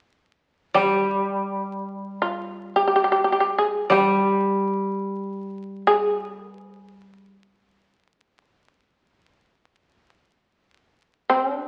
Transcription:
0.74 3.89 G3 soft
0.74 2.19 G4 soft
2.22 2.73 F4 soft
2.76 2.85 G4 soft
2.88 2.95 G4 soft
2.96 3.03 G4 soft
3.04 3.11 G4 soft
3.12 3.21 G4 soft
3.24 3.31 G4 soft
3.32 3.39 G4 soft
3.40 3.49 G4 soft
3.58 3.91 G#4 soft
3.90 7.28 G3 soft
3.90 5.81 G4 soft
5.87 6.25 G#4 medium
6.25 6.40 A4 medium
6.40 6.55 A#4 medium
6.55 6.69 B4 medium
6.69 8.41 C5 medium
11.30 11.54 C4 medium
11.54 11.68 D4 medium

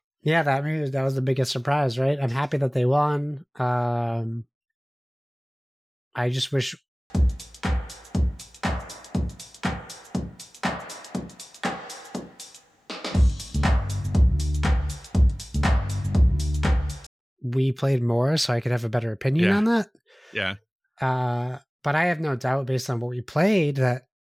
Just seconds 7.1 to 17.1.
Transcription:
7.15 kick loud
7.15 closed hi-hat medium
7.15 shaker soft
7.29 closed hi-hat soft
7.29 shaker soft
7.40 open hi-hat loud
7.40 shaker medium
7.54 closed hi-hat medium
7.54 shaker soft
7.64 kick loud
7.64 clap loud
7.64 closed hi-hat medium
7.64 shaker soft
7.90 open hi-hat medium
7.90 shaker medium
8.05 shaker soft
8.15 kick loud
8.15 closed hi-hat medium
8.15 shaker soft
8.40 open hi-hat loud
8.40 shaker medium
8.54 closed hi-hat soft
8.54 shaker soft
8.64 kick loud
8.64 clap loud
8.64 closed hi-hat medium
8.64 shaker soft
8.80 shaker soft
8.90 open hi-hat medium
8.90 shaker medium
9.04 closed hi-hat medium
9.04 shaker soft
9.15 kick loud
9.15 closed hi-hat medium
9.15 shaker soft
9.29 closed hi-hat soft
9.29 shaker soft
9.40 open hi-hat loud
9.40 shaker medium
9.54 closed hi-hat soft
9.54 shaker soft
9.64 kick loud
9.64 clap loud
9.64 closed hi-hat medium
9.64 shaker soft
9.90 open hi-hat loud
9.90 shaker medium
10.05 shaker soft
10.15 kick loud
10.15 closed hi-hat medium
10.15 shaker soft
10.40 open hi-hat loud
10.40 shaker medium
10.54 closed hi-hat soft
10.54 shaker soft
10.64 kick loud
10.64 clap loud
10.64 closed hi-hat medium
10.64 shaker soft
10.80 shaker soft
10.90 open hi-hat loud
10.90 shaker medium
11.04 closed hi-hat medium
11.04 shaker soft
11.15 kick loud
11.15 closed hi-hat medium
11.15 shaker soft
11.29 closed hi-hat soft
11.29 shaker soft
11.40 open hi-hat loud
11.40 shaker medium
11.54 closed hi-hat soft
11.54 shaker soft
11.64 kick loud
11.64 clap loud
11.64 closed hi-hat medium
11.64 shaker soft
11.90 open hi-hat loud
11.90 shaker medium
12.05 shaker soft
12.15 kick loud
12.15 closed hi-hat medium
12.15 shaker soft
12.40 open hi-hat loud
12.40 shaker medium
12.54 closed hi-hat soft
12.54 shaker soft
12.90 snare medium
13.04 snare loud
13.15 13.26 G1 loud
13.15 kick loud
13.15 closed hi-hat medium
13.15 crash loud
13.15 shaker soft
13.30 closed hi-hat soft
13.40 open hi-hat loud
13.40 shaker medium
13.54 13.62 D2 loud
13.54 closed hi-hat medium
13.54 shaker soft
13.64 13.99 G1 medium
13.64 kick loud
13.64 clap loud
13.64 closed hi-hat medium
13.64 shaker soft
13.90 open hi-hat medium
13.90 shaker medium
14.04 14.29 G1 medium
14.04 shaker soft
14.15 kick loud
14.15 closed hi-hat medium
14.15 shaker soft
14.29 14.86 D2 medium
14.40 open hi-hat loud
14.40 shaker medium
14.54 closed hi-hat soft
14.54 shaker soft
14.64 kick loud
14.64 clap loud
14.64 closed hi-hat medium
14.64 shaker soft
14.90 open hi-hat medium
14.90 shaker medium
15.04 closed hi-hat medium
15.04 shaker soft
15.15 15.26 G1 loud
15.15 kick loud
15.15 closed hi-hat medium
15.15 shaker soft
15.29 closed hi-hat soft
15.40 open hi-hat loud
15.40 shaker medium
15.54 15.62 D2 loud
15.54 closed hi-hat medium
15.54 shaker soft
15.64 15.99 G1 medium
15.64 kick loud
15.64 clap loud
15.64 closed hi-hat medium
15.64 shaker soft
15.90 open hi-hat loud
15.90 shaker medium
16.04 16.29 G1 medium
16.04 shaker soft
16.15 kick loud
16.15 closed hi-hat medium
16.15 shaker soft
16.29 16.86 D2 medium
16.40 open hi-hat loud
16.40 shaker medium
16.54 closed hi-hat soft
16.54 shaker soft
16.64 kick loud
16.64 clap loud
16.64 closed hi-hat medium
16.64 shaker soft
16.90 open hi-hat loud
16.90 shaker medium

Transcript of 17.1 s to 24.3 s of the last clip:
we played more so I could have a better opinion Yeah. on that. Yeah. Uh but I have no doubt based on what we played that